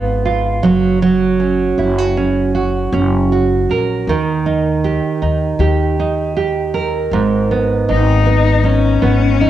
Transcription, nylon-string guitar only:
0.00 0.71 G#2 medium
0.00 0.73 B3 medium
0.00 0.24 F4 medium
0.25 0.72 F4 medium
0.63 1.01 F#3 medium
1.02 4.07 F#3 medium
1.40 2.16 C#4 soft
1.78 1.98 E4 medium
1.98 2.53 F#4 soft
2.17 2.92 C#4 soft
2.55 3.31 F#4 medium
2.93 4.15 C#4 medium
3.32 4.16 F#4 medium
3.71 6.74 A#4 medium
4.09 7.59 D#3 medium
4.46 5.22 D#4 soft
4.84 5.59 G4 soft
5.22 5.99 D#4 soft
5.60 6.35 G4 medium
5.99 7.51 D#4 medium
6.37 7.20 G4 medium
6.74 7.20 A#4 medium
7.13 9.49 G#2 medium
7.51 8.26 B3 medium
7.89 8.63 D#4 medium
8.26 9.01 B3 medium
8.64 9.40 D#4 medium
9.02 9.49 B3 medium
9.41 9.49 D#4 soft

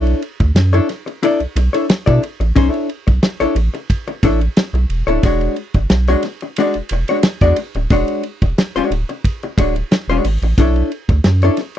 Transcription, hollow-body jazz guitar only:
0.00 0.20 D4 medium
0.00 0.20 E4 loud
0.00 0.20 A4 medium
0.00 0.21 C#5 medium
0.40 muted hollow-body jazz guitar stroke soft
0.56 muted hollow-body jazz guitar stroke soft
0.73 0.88 D4 medium
0.73 0.88 E4 medium
0.73 0.88 A4 medium
0.73 0.88 C#5 medium
0.89 muted hollow-body jazz guitar stroke soft
1.06 muted hollow-body jazz guitar stroke soft
1.23 1.39 D4 medium
1.23 1.39 E4 loud
1.23 1.39 A4 loud
1.23 1.40 D5 loud
1.56 muted hollow-body jazz guitar stroke soft
1.73 1.86 D4 medium
1.73 1.86 E4 medium
1.73 1.85 A4 medium
1.73 1.85 C#5 medium
1.89 muted hollow-body jazz guitar stroke soft
2.06 2.21 D4 medium
2.06 2.22 E4 medium
2.06 2.21 A4 loud
2.06 2.21 D5 medium
2.22 muted hollow-body jazz guitar stroke medium
2.40 muted hollow-body jazz guitar stroke medium
2.56 2.69 C#4 loud
2.56 2.69 D#4 loud
2.56 2.70 G#4 loud
2.56 2.71 C5 loud
2.69 2.87 D4 loud
2.69 2.87 E4 loud
2.69 2.87 A4 loud
2.69 2.88 C#5 loud
3.07 muted hollow-body jazz guitar stroke soft
3.23 muted hollow-body jazz guitar stroke soft
3.40 3.55 D4 medium
3.40 3.56 E4 medium
3.40 3.55 A4 loud
3.40 3.55 C#5 loud
3.56 muted hollow-body jazz guitar stroke soft
3.74 muted hollow-body jazz guitar stroke soft
4.08 muted hollow-body jazz guitar stroke medium
4.24 4.40 D4 medium
4.24 4.40 E4 medium
4.24 4.40 A4 medium
4.24 4.39 C#5 medium
4.40 muted hollow-body jazz guitar stroke soft
4.57 muted hollow-body jazz guitar stroke soft
4.74 muted hollow-body jazz guitar stroke soft
5.07 5.23 D4 medium
5.07 5.22 E4 medium
5.07 5.22 A4 medium
5.07 5.22 C#5 medium
5.24 5.54 G#3 medium
5.24 5.55 D4 loud
5.24 5.55 F#4 loud
5.24 5.55 C#5 loud
5.75 muted hollow-body jazz guitar stroke medium
5.91 muted hollow-body jazz guitar stroke soft
6.08 6.23 G#3 medium
6.08 6.23 D4 medium
6.08 6.23 F#4 medium
6.08 6.22 C#5 loud
6.24 muted hollow-body jazz guitar stroke soft
6.42 muted hollow-body jazz guitar stroke soft
6.58 6.74 G#3 medium
6.58 6.74 D4 medium
6.58 6.74 F#4 loud
6.58 6.75 D5 loud
6.92 muted hollow-body jazz guitar stroke soft
7.09 7.21 G#3 medium
7.09 7.20 D4 medium
7.09 7.20 F#4 medium
7.09 7.20 C#5 medium
7.25 muted hollow-body jazz guitar stroke soft
7.42 7.57 G#3 medium
7.42 7.57 D4 medium
7.42 7.56 F#4 loud
7.42 7.56 D5 medium
7.58 muted hollow-body jazz guitar stroke soft
7.76 muted hollow-body jazz guitar stroke soft
7.91 8.21 G#3 medium
7.91 8.22 D4 loud
7.91 8.22 F#4 loud
7.91 8.22 C#5 loud
8.42 muted hollow-body jazz guitar stroke medium
8.58 muted hollow-body jazz guitar stroke soft
8.76 8.91 G#3 medium
8.76 8.92 D4 medium
8.76 8.92 F#4 loud
8.76 8.92 C#5 medium
8.92 muted hollow-body jazz guitar stroke soft
9.09 muted hollow-body jazz guitar stroke medium
9.43 muted hollow-body jazz guitar stroke soft
9.58 9.74 G#3 medium
9.58 9.74 D4 medium
9.58 9.74 F#4 medium
9.58 9.75 C#5 medium
9.76 muted hollow-body jazz guitar stroke soft
9.91 muted hollow-body jazz guitar stroke soft
10.10 10.24 G#3 medium
10.10 10.25 D4 medium
10.10 10.26 F#4 medium
10.10 10.26 C#5 loud
10.26 muted hollow-body jazz guitar stroke soft
10.43 muted hollow-body jazz guitar stroke soft
10.58 10.89 D4 medium
10.58 10.89 E4 loud
10.58 10.89 A4 loud
10.58 10.90 C#5 loud
11.10 muted hollow-body jazz guitar stroke soft
11.26 muted hollow-body jazz guitar stroke soft
11.43 11.58 D4 medium
11.43 11.58 E4 medium
11.43 11.57 A4 medium
11.43 11.57 C#5 medium
11.60 muted hollow-body jazz guitar stroke soft

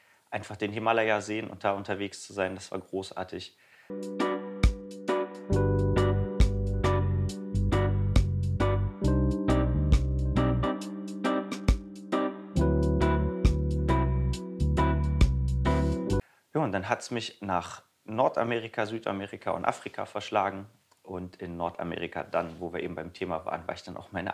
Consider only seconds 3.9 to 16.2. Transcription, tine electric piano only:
3.90 5.47 G3 medium
3.90 5.48 D4 medium
3.90 5.49 F#4 medium
3.90 5.50 B4 medium
5.50 8.99 G3 medium
5.50 9.00 D4 medium
5.54 9.01 F#4 medium
5.54 9.02 B4 medium
9.02 12.51 G3 medium
9.02 12.53 D4 medium
9.06 12.53 D#4 medium
9.06 12.55 C5 medium
12.55 12.64 F3 medium
12.55 15.61 C4 medium
12.55 15.63 E4 medium
12.61 15.64 F#3 medium
12.61 15.64 B4 medium
15.65 16.09 F#3 medium
15.65 16.10 C4 medium
15.65 16.10 E4 medium
15.65 16.11 B4 medium
16.07 16.20 G3 medium
16.07 16.20 D4 medium
16.11 16.20 F#4 medium
16.11 16.20 B4 medium

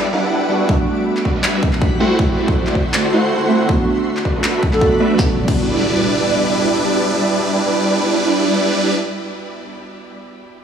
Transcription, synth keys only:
0.00 0.47 G3 medium
0.00 0.48 B3 medium
0.00 0.48 D4 medium
0.00 0.49 F#4 loud
0.49 0.66 G3 medium
0.49 0.67 B3 medium
0.49 0.67 D4 medium
0.49 0.67 F#4 medium
0.67 1.97 A3 medium
0.67 1.98 B3 medium
0.67 1.98 D4 medium
0.67 1.99 F#4 loud
1.99 2.16 A3 medium
1.99 2.17 C4 medium
1.99 2.17 E4 medium
1.99 2.17 F#4 loud
2.17 3.47 A3 medium
2.17 3.48 C4 medium
2.17 3.48 E4 medium
2.21 3.49 F#4 loud
3.49 3.65 A3 medium
3.49 3.67 C4 medium
3.49 3.67 E4 medium
3.49 3.67 F#4 medium
3.67 4.70 A3 medium
3.67 4.71 B3 medium
3.67 4.71 D4 medium
3.71 4.72 F#4 loud
4.72 4.79 A3 medium
4.72 4.79 B3 medium
4.72 4.80 D4 medium
4.72 4.80 A4 medium
4.80 5.16 A3 medium
4.80 5.17 B3 medium
4.80 5.17 D4 medium
4.80 5.17 F#4 medium
5.16 5.28 G3 medium
5.16 5.29 B3 medium
5.20 5.30 D4 medium
5.20 5.32 F#4 medium
5.45 9.63 G3 medium
5.45 9.64 B3 medium
5.45 9.65 D4 medium
5.51 9.66 F#4 medium

